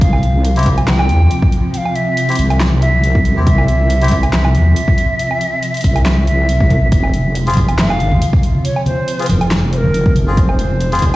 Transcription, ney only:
0.02 F5
0.88 G5
1.74 F5 G5
1.95 E5
2.82 E5
3.47 E5
4.33 E5
6.27 E5
6.92 E5
7.78 E5
7.89 F5
8.65 C#5
8.86 C5
9.73 C5
9.78 A#4
10.37 C#5
10.42 C5

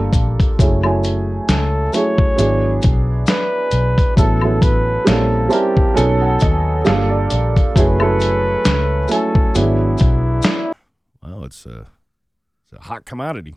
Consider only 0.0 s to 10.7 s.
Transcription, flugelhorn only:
Already playing: A4
1.50 A4
1.95 C#5
3.29 B4
4.18 A4
4.63 B4
5.08 A4
5.53 G4
5.97 A4
7.78 B4
9.12 A4
9.57 E4

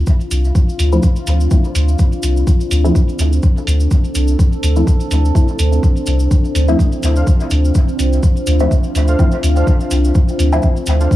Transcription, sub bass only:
0.31 C2
0.79 D2
1.27 D2
1.75 D2
2.23 C2
2.71 D2
3.19 D2
3.67 D2
4.15 C2
4.63 D2
5.11 D2
5.59 D2
6.07 C2
6.55 D2
7.03 D2
7.51 D2
7.99 C2
8.47 D2
8.95 D2
9.43 D2
9.91 C2
10.39 D2
10.87 D2

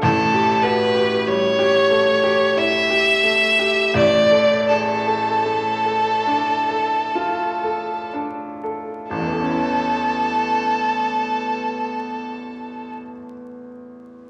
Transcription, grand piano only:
0.02 A1 A2
0.33 G4
0.64 F#4
0.95 G4
1.27 G3
1.59 G4
1.91 A3
2.24 G4
2.57 E4
2.90 G4
3.23 A3
3.59 G4
3.94 A1 A2
4.31 A4
4.69 G#4
5.07 A4
5.45 A3
5.85 A4
6.27 D4
6.70 A4
7.15 F4
7.64 A4
8.13 D4
8.64 A4
9.10 A1
9.19 E2
9.26 E3
9.34 A3
9.42 C#4
9.50 E4

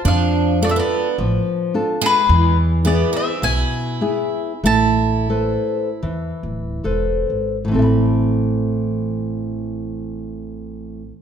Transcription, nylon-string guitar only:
0.05 F3
0.62 D4 F4 A4
1.19 F3
1.74 D4 F4 A4
2.30 E3
2.85 B3 E4 G#4
3.42 B2
4.01 B3 E4 G#4
4.64 A3
5.30 A4 B4 C5
6.03 E3
6.84 A4 B4 C5
7.65 A2 E3
7.72 C4 A4
7.79 E5 B5

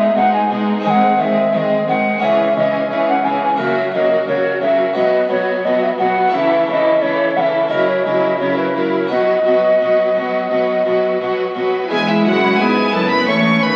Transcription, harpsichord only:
Already playing: B2 G#3 D#4 G#4
0.17 B2
0.51 B2
0.80 G#3 C4 G#4
0.85 D#3
1.18 D#3
1.53 D#3
1.88 D#3
2.18 G#3 C#4 G#4
2.23 C#3
2.58 C#3
2.91 C#3
3.25 C#3
3.56 C#3 F#4 A#4
3.93 C#3
4.28 C#3
4.61 C#3
4.93 B2 F#4 B4
5.29 B2
5.65 B2
5.98 B2
6.28 A3 E4 A4
6.33 C#3
6.67 C#3
7.01 C#3
7.37 C#3
7.68 C#3 E4 A#4
8.06 C#3
8.40 C#3
8.76 C#3
9.07 B2 F#4 B4
9.46 B2
9.80 B2
10.15 B2
10.51 B2
10.86 B2
11.22 B2
11.55 B2
11.90 E2 G#3 E4 B4
12.25 F#2
12.59 G#2
12.92 F#2
13.28 E2 A3 E4 A4
13.62 D#2

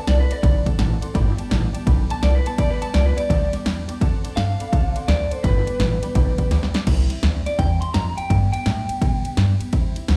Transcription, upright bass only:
0.08 C2
0.31 muted upright bass stroke
0.43 B1
0.66 muted upright bass stroke
0.79 A1
1.03 muted upright bass stroke
1.15 G1
1.39 muted upright bass stroke
1.51 A1
1.74 muted upright bass stroke
1.87 B1
2.10 muted upright bass stroke
2.23 C2
2.46 muted upright bass stroke
2.58 D2
2.82 muted upright bass stroke
2.94 C#2
3.30 D2
3.53 muted upright bass stroke
3.66 E2
3.89 muted upright bass stroke
4.01 F#2
4.24 muted upright bass stroke
4.37 G2
4.60 muted upright bass stroke
4.73 C2
4.96 muted upright bass stroke
5.08 D2
5.31 muted upright bass stroke
5.44 G1
5.67 muted upright bass stroke
5.79 A1
6.03 muted upright bass stroke
6.15 B1
6.38 muted upright bass stroke
6.51 D2
6.74 muted upright bass stroke
6.87 C2
7.10 muted upright bass stroke
7.23 D2
7.46 muted upright bass stroke
7.59 E2
7.82 muted upright bass stroke
7.95 F2
8.18 muted upright bass stroke
8.30 G2
8.53 muted upright bass stroke
8.66 A2
8.89 muted upright bass stroke
9.02 B2
9.25 muted upright bass stroke
9.37 G2
9.60 muted upright bass stroke
9.73 E2
9.96 muted upright bass stroke
10.09 D2

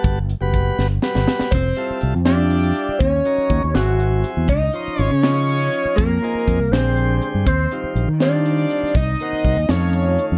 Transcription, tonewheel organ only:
Already playing: G3 B3 F#4 A4
0.41 G3 B3 F#4 B4
1.02 G3 B3 F#4 B4
1.77 G3 E4 F4 A4
2.25 G3 E4 F4 G4
3.25 F#3 C#4 D#4 A#4
3.74 F#3 C4 E4 G#4
4.73 F3 C#4 D#4 C5
5.23 F3 C#4 D#4 C#5
6.22 F3 C4 D#4 G#4
6.72 D3 G#3 C4 G4
7.72 D#3 G3 C4 F4
8.21 D#3 G3 C4 F4
9.20 D#3 A#3 C4 F#4
9.70 D#3 A3 C#4 F4

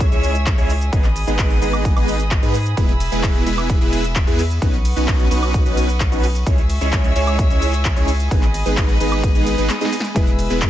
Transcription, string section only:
Already playing: G#4 E5 C#6 E6
0.93 D#5 B5 D#6
2.77 E5 E6
4.62 B4 F#5 C#6 D#6
6.47 G#4 E5 C#6 E6
8.31 D#5 B5 D#6
10.16 G#4 E5 B5 E6

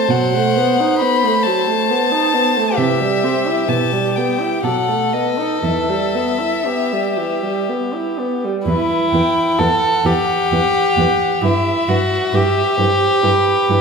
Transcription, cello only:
0.09 B2
2.78 C3
3.69 B2
4.64 B2
5.63 E2
8.67 E2
9.13 E2
9.59 E2
10.05 E2
10.52 E2
10.97 E2
11.42 G2
11.88 G2
12.33 G2
12.78 G2
13.23 G2
13.69 G2

